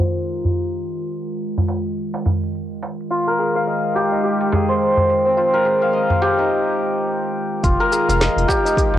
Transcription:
Already playing: ambient pad D#3 G#3 F4, santur C4 D#4 F4 G4 A#4 C5 F5
0.45 darbuka dum
0.57 shaker
0.73 shaker
0.85 shaker
1.13 shaker
1.29 shaker
1.41 shaker
1.58 darbuka dum
1.69 darbuka ka, darbuka tek, shaker
1.86 shaker
1.98 shaker
2.14 darbuka tek
2.26 darbuka ka, darbuka dum, shaker
2.43 shaker
2.55 shaker
2.83 darbuka tek, shaker
3.00 shaker
3.11 santur F4, ambient pad G5
3.28 santur A#4
3.39 santur G#4, darbuka ka, shaker
3.55 santur F5
3.67 santur D#5, shaker
3.95 santur G4, darbuka ka, darbuka tek, shaker
4.12 santur D#4, shaker
4.24 santur G4, shaker
4.41 darbuka ka
4.52 santur G#4, darbuka tek, darbuka dum, shaker
4.68 santur C5, shaker
4.81 shaker
4.97 darbuka dum
5.09 shaker
5.25 santur C4, shaker
5.37 santur F4, shaker
5.54 santur A#4
5.65 santur G#4, shaker
5.82 santur F5, shaker
5.93 santur D#5, shaker
6.10 darbuka dum
6.22 santur G4, darbuka ka, darbuka tek, shaker
6.39 santur D#4, shaker
7.63 analog synth bass F1, ambient pad D#3 G#3 F4, santur F4, kick, closed hi-hat, shaker
7.80 santur A#4
7.92 santur G#4, closed hi-hat, darbuka ka, shaker
8.09 analog synth bass F1, santur F5, closed hi-hat, shaker
8.20 santur D#5, snare, closed hi-hat, shaker
8.36 analog synth bass F1, closed hi-hat
8.48 santur G4, kick, darbuka ka, darbuka tek, shaker
8.65 santur D#4, closed hi-hat, shaker
8.77 santur G4, kick, closed hi-hat, shaker
8.93 analog synth bass F1, darbuka ka

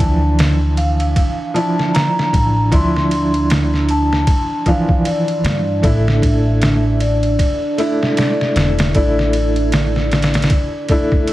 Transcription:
Already playing: upright bass D2, felt piano E3 F3 D4, analog synth pad D4, vibraphone A5
0.00 ride
0.39 snare, ride
0.77 vibraphone F5, ride
1.00 ride
1.16 kick, ride
1.54 felt piano F3 D4 E4, vibraphone A5, ride
1.79 snare
1.94 vibraphone A#5, snare, ride
2.19 snare
2.33 upright bass A1, kick, ride
2.72 upright bass D2, felt piano F3 D4 E4, vibraphone C6, kick, ride
2.96 snare
3.11 ride
3.34 ride
3.50 snare, ride
3.74 snare
3.89 vibraphone A5, ride
4.13 snare
4.27 kick, ride
4.66 felt piano E3 F3 D4, vibraphone F5, kick, ride
4.89 kick
5.05 vibraphone D5, ride
5.28 ride
5.44 upright bass G2, snare, ride
5.82 upright bass A1, felt piano A3 D4 E4, vibraphone E5, kick, ride
6.08 snare
6.22 kick, ride
6.62 snare, ride
7.00 vibraphone D5, ride
7.23 ride
7.39 kick, ride
7.78 felt piano A3 D4 E4, vibraphone E5, ride
8.03 snare
8.17 vibraphone D5, snare, ride
8.41 snare
8.56 upright bass E1, snare, ride
8.79 snare, ride
8.95 upright bass A1, felt piano A3 D4 E4, vibraphone D5, kick, ride
9.19 snare
9.33 ride
9.56 ride
9.72 snare, ride
9.96 snare
10.12 snare, ride
10.22 snare, ride
10.34 snare, ride
10.42 snare, ride
10.50 kick, ride
10.88 felt piano A3 D4 E4, kick, ride
11.12 kick
11.27 ride

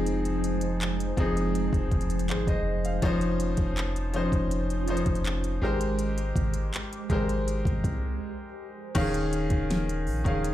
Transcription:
Already playing: 808-style bass F1, grand piano F3 C4 D#4 G#4, analog synth pad F3 G#3 D#4 C5
0.06 closed hi-hat
0.25 closed hi-hat
0.44 closed hi-hat
0.61 closed hi-hat
0.81 clap, closed hi-hat
1.00 closed hi-hat
1.17 808-style bass F1, grand piano F3 C4 D#4 G#4, kick, closed hi-hat
1.37 closed hi-hat
1.55 closed hi-hat
1.73 808-style bass F1, kick, closed hi-hat
1.91 808-style bass F1, kick, closed hi-hat
2.01 closed hi-hat
2.10 closed hi-hat
2.19 closed hi-hat
2.29 808-style bass G#1, grand piano G#4 C5, clap, closed hi-hat
2.47 808-style bass F1, grand piano C5 D#5, kick, closed hi-hat
2.85 grand piano F5, closed hi-hat
3.02 808-style bass F1, grand piano F3 C#4 D#4 C5, analog synth pad C#4 F4, kick, closed hi-hat
3.21 closed hi-hat
3.40 closed hi-hat
3.57 808-style bass F1, kick, closed hi-hat
3.77 clap, closed hi-hat
3.96 closed hi-hat
4.13 grand piano F3 C#4 D#4 C5, closed hi-hat
4.32 808-style bass F1, kick, closed hi-hat
4.51 closed hi-hat
4.70 closed hi-hat
4.87 grand piano F3 C#4 D#4 C5, closed hi-hat
4.97 closed hi-hat
5.06 808-style bass F1, kick, closed hi-hat
5.15 closed hi-hat
5.25 clap, closed hi-hat
5.44 closed hi-hat
5.62 808-style bass G#1, grand piano G#3 G4 A#4 C5, analog synth pad G#3 G4
5.81 closed hi-hat
5.99 closed hi-hat
6.18 closed hi-hat
6.36 808-style bass G#1, kick, closed hi-hat
6.54 closed hi-hat
6.74 clap, closed hi-hat
6.93 closed hi-hat
7.09 808-style bass G#1, grand piano G#3 G4 A#4 C5, kick, closed hi-hat
7.29 closed hi-hat
7.48 closed hi-hat
7.65 808-style bass G#1, kick, closed hi-hat
7.84 808-style bass C2, kick, closed hi-hat
8.95 808-style bass D#1, grand piano D#3 C#4 G#4 F5, kick, closed hi-hat, crash
9.14 closed hi-hat
9.33 closed hi-hat
9.50 808-style bass D#1, kick, closed hi-hat
9.70 snare, closed hi-hat
9.89 closed hi-hat
10.07 808-style bass A#1, open hi-hat
10.24 808-style bass D#1, grand piano D#3 C#4 G#4 F5, kick, closed hi-hat
10.44 closed hi-hat

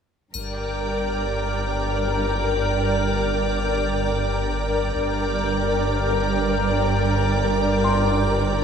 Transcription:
0.34 double bass section G1, sub bass G1, cello section G2, violin section A#4, ambient pad A#4 D5 G5, triangle
2.08 grand piano A#5
4.96 sub bass G1, double bass section G1, cello section G2, violin section A#4, ambient pad A#4 D5 G5
7.84 grand piano C6

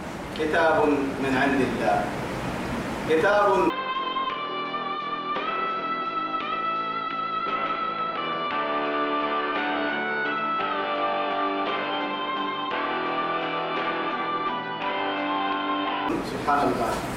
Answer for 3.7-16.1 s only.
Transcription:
Already playing: fingered electric bass G1, lead electric guitar C5
3.95 fingered electric bass F1, closed hi-hat
4.30 fingered electric bass E1, lead electric guitar D5, kick, closed hi-hat
4.65 closed hi-hat
5.00 fingered electric bass E1, closed hi-hat
5.35 fingered electric bass E1, lead electric guitar E5, snare, closed hi-hat
5.70 fingered electric bass E1, closed hi-hat
6.05 fingered electric bass G#1, closed hi-hat
6.40 fingered electric bass A1, lead electric guitar E5, kick, closed hi-hat
6.76 closed hi-hat
7.11 fingered electric bass A1, kick, closed hi-hat
7.45 fingered electric bass A1, snare
7.64 snare
7.80 fingered electric bass A1
7.98 mid tom
8.15 fingered electric bass E2, lead electric guitar D5, mid tom
8.33 floor tom
8.51 fingered electric bass D2, clean electric guitar D3 F#3 A3 E4, distorted electric guitar D3 A3 D4, kick, closed hi-hat
8.85 clean electric guitar F#3 A3 E4, closed hi-hat
9.20 fingered electric bass D2, clean electric guitar D3 F#3 A3 E4, closed hi-hat
9.55 fingered electric bass D2, distorted electric guitar D3 A3 D4, clean electric guitar F#3 A3 E4, lead electric guitar F#5, snare, closed hi-hat
9.89 fingered electric bass D2, distorted electric guitar D3 A3, clean electric guitar D3 F#3 A3 E4, lead electric guitar F#5, closed hi-hat
10.25 fingered electric bass A1, distorted electric guitar D3 A3, clean electric guitar F#3 A3 E4, lead electric guitar E5, closed hi-hat
10.59 fingered electric bass G1, distorted electric guitar G2 D3 G3, clean electric guitar G3 A3 D4 G4, lead electric guitar D5, kick, closed hi-hat
10.95 clean electric guitar A3 D4 G4, closed hi-hat
11.29 fingered electric bass G1, clean electric guitar G3 A3 D4 G4, closed hi-hat
11.65 fingered electric bass G1, distorted electric guitar G2 D3 G3, clean electric guitar A3 D4 G4, lead electric guitar C5, snare, closed hi-hat
12.00 fingered electric bass G1, distorted electric guitar G2 D3, clean electric guitar G3 A3 D4 G4, closed hi-hat
12.36 fingered electric bass G1, distorted electric guitar G2 D3, clean electric guitar A3 D4 G4, closed hi-hat
12.70 fingered electric bass E1, distorted electric guitar E2 B2 E3, clean electric guitar E3 B3 D4 G4, lead electric guitar D5, kick, closed hi-hat
13.06 clean electric guitar B3 D4 G4, closed hi-hat
13.41 fingered electric bass E1, clean electric guitar E3 B3 D4 G4, lead electric guitar D5, closed hi-hat
13.75 fingered electric bass E1, distorted electric guitar E2 B2 E3, clean electric guitar B3 D4 G4, snare, closed hi-hat
14.11 fingered electric bass E1, distorted electric guitar E2 B2, clean electric guitar E3 B3 D4 G4, closed hi-hat
14.46 fingered electric bass A1, distorted electric guitar E2 B2, clean electric guitar B3 D4 G4, lead electric guitar B4, closed hi-hat
14.80 fingered electric bass G1, distorted electric guitar G2 D3 G3, clean electric guitar G3 C4 D4, lead electric guitar C5, kick, closed hi-hat
14.84 clean electric guitar G4
15.17 clean electric guitar C4 D4 G4, closed hi-hat
15.51 fingered electric bass G1, clean electric guitar G3 C4 D4 G4, kick, closed hi-hat
15.85 fingered electric bass G1, distorted electric guitar G2 D3 G3, clean electric guitar C4 D4 G4, kick
15.92 lead electric guitar B4

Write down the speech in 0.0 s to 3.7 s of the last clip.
كتاب من عند الله. كتاب